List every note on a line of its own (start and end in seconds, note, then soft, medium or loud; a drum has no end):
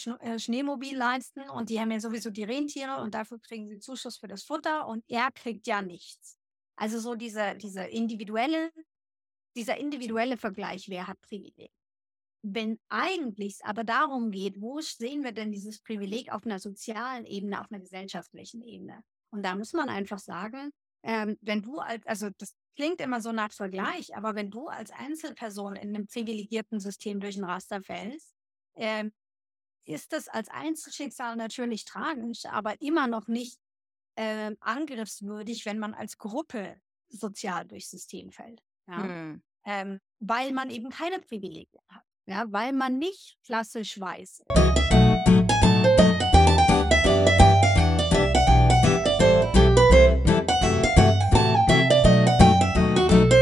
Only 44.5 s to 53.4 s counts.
44.55 44.90 C#2 medium
44.55 44.67 C#3 medium
44.55 44.67 E3 medium
44.55 44.67 A#3 loud
44.55 44.67 C#4 loud
44.55 44.67 F#4 loud
44.55 44.76 D#5 medium
44.76 44.90 E5 loud
44.90 45.11 B1 medium
44.90 45.12 B2 medium
44.90 45.12 F#3 medium
44.90 45.12 A3 medium
44.90 45.12 D#4 medium
44.90 45.13 F#4 medium
44.90 45.24 F#5 medium
45.12 muted upright bass stroke soft
45.26 45.61 A1 medium
45.26 45.37 B2 medium
45.26 45.37 F#3 medium
45.26 45.38 A3 medium
45.26 45.38 D#4 medium
45.26 45.38 F#4 loud
45.49 45.63 G#5 loud
45.61 45.97 A2 medium
45.61 45.83 B2 medium
45.61 45.83 F#3 medium
45.61 45.83 A3 medium
45.61 45.83 D#4 medium
45.61 45.83 F#4 medium
45.61 45.84 A5 loud
45.84 45.98 C5 medium
45.97 46.32 F#2 medium
45.97 46.09 B2 medium
45.97 46.09 F#3 medium
45.97 46.09 A3 medium
45.97 46.09 D#4 loud
45.97 46.09 F#4 medium
45.97 46.19 D#5 medium
46.20 46.34 F#5 medium
46.32 46.68 E2 medium
46.32 46.54 E3 medium
46.32 46.54 B3 medium
46.32 46.54 D4 medium
46.32 46.54 G4 medium
46.32 46.46 G5 loud
46.47 46.58 A5 loud
46.58 46.71 G5 medium
46.68 47.04 D2 loud
46.68 46.80 E3 loud
46.68 46.80 B3 loud
46.68 46.80 D4 loud
46.68 46.80 G4 loud
46.68 46.91 F#5 medium
46.91 47.05 E5 loud
47.04 47.39 F#2 medium
47.04 47.25 E3 medium
47.04 47.25 B3 medium
47.04 47.25 D4 medium
47.04 47.26 G4 medium
47.04 47.26 D5 medium
47.27 47.39 E5 loud
47.38 47.75 G2 loud
47.38 47.50 E3 medium
47.38 47.51 B3 medium
47.38 47.51 D4 loud
47.38 47.51 G4 medium
47.38 47.61 G5 loud
47.63 47.77 F5 loud
47.75 48.11 E2 medium
47.75 47.96 E3 medium
47.75 47.97 B3 medium
47.75 47.96 D4 medium
47.75 47.97 G4 medium
47.75 47.98 F#5 loud
47.99 48.12 D5 medium
48.11 48.47 C2 medium
48.11 48.22 E3 medium
48.11 48.22 B3 medium
48.11 48.23 D4 loud
48.11 48.23 G4 loud
48.11 48.34 E5 medium
48.35 48.48 F#5 loud
48.47 48.82 B1 medium
48.47 48.68 E3 medium
48.47 48.68 B3 medium
48.47 48.68 D4 medium
48.47 48.68 G4 medium
48.47 48.69 G5 medium
48.70 48.85 F#5 medium
48.83 49.18 G1 medium
48.83 48.94 E3 medium
48.83 48.94 B3 medium
48.83 48.94 D4 medium
48.83 48.95 G4 medium
48.83 49.05 E5 medium
49.05 49.19 D5 medium
49.19 49.53 A1 medium
49.19 49.40 E3 medium
49.19 49.40 G3 medium
49.19 49.40 C4 medium
49.19 49.40 E4 medium
49.19 49.40 A4 medium
49.19 49.40 C5 medium
49.42 49.55 E4 soft
49.54 49.89 B1 medium
49.54 49.65 E3 medium
49.54 49.65 G3 loud
49.54 49.66 C4 medium
49.54 49.66 E4 medium
49.54 49.76 G4 medium
49.54 49.66 A4 medium
49.77 49.90 B4 loud
49.90 50.24 C2 medium
49.90 50.11 E3 medium
49.90 50.11 G3 medium
49.90 50.11 C4 medium
49.90 50.12 E4 medium
49.90 50.12 A4 medium
49.90 50.05 C5 medium
50.25 50.60 E2 medium
50.25 50.37 E3 medium
50.25 50.37 G3 medium
50.25 50.38 C4 medium
50.25 50.38 E4 medium
50.25 50.38 A4 medium
50.48 50.63 F#5 medium
50.61 50.81 F#2 medium
50.61 50.82 C3 medium
50.61 50.82 E3 medium
50.61 50.83 A3 medium
50.61 50.83 E4 medium
50.61 50.82 F#4 medium
50.61 50.83 E5 medium
50.83 50.97 F5 medium
50.83 muted upright bass stroke soft
50.96 51.31 G2 medium
50.96 51.08 C3 medium
50.96 51.08 E3 medium
50.96 51.08 A3 loud
50.96 51.08 E4 medium
50.96 51.08 F#4 medium
50.96 51.20 F#5 medium
51.20 51.33 G5 loud
51.31 51.67 A2 medium
51.31 51.53 C3 medium
51.31 51.53 E3 medium
51.31 51.53 A3 medium
51.31 51.53 E4 medium
51.31 51.53 F#4 medium
51.31 51.57 A5 loud
51.57 51.69 G5 loud
51.68 52.02 C3 medium
51.68 51.79 C3 medium
51.68 51.79 E3 medium
51.68 51.79 A3 medium
51.68 51.79 E4 medium
51.68 51.79 F#4 medium
51.68 51.90 E5 medium
51.90 52.04 D5 medium
52.04 52.24 B2 medium
52.04 52.38 B2 medium
52.04 52.25 F#3 medium
52.04 52.25 A3 medium
52.04 52.25 D#4 medium
52.04 52.25 F#4 medium
52.04 52.25 D#5 medium
52.27 52.40 F#5 medium
52.39 52.74 F#2 medium
52.39 52.50 B2 medium
52.39 52.50 F#3 medium
52.39 52.50 A3 loud
52.39 52.51 D#4 medium
52.39 52.51 F#4 loud
52.39 52.61 G5 loud
52.61 52.77 E5 loud
52.75 53.09 D#2 medium
52.75 52.96 B2 medium
52.75 52.96 F#3 medium
52.75 52.96 A3 medium
52.75 52.96 D#4 medium
52.75 52.96 F#4 medium
52.75 52.97 D#5 medium
52.96 53.09 F#4 medium
53.09 53.41 B1 medium
53.09 53.22 B2 medium
53.09 53.22 F#3 medium
53.09 53.22 A3 medium
53.09 53.22 D#4 loud
53.09 53.22 F#4 medium
53.09 53.31 A4 medium
53.31 53.41 C5 loud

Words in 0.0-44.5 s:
Schne äh, Schneemobil leisten und die haben ja sowieso die Rentiere und dafür kriegen sie Zuschuss für das Futter und er kriegt ja nichts. Also so diese, diese individuelle, dieser individuelle Vergleich, wer hat Privileg. wenn eigentlich es aber darum geht, wo sehen wir denn dieses Privileg auf einer sozialen Ebene, auf einer gesellschaftlichen Ebene? Und da muss man einfach sagen, ähm, wenn du als, also das klingt immer so nach Vergleich, aber wenn du als Einzelperson in einem privilegierten System durch ein Raster fällst, ähm, ist das als Einzelschicksal natürlich tragisch, aber immer noch nicht äh, angriffswürdig, wenn man als Gruppe sozial durchs System fällt. Ja? Mhm. Ähm, weil man eben keine Privilegien hat. Ja? Weil man nicht klassisch weiß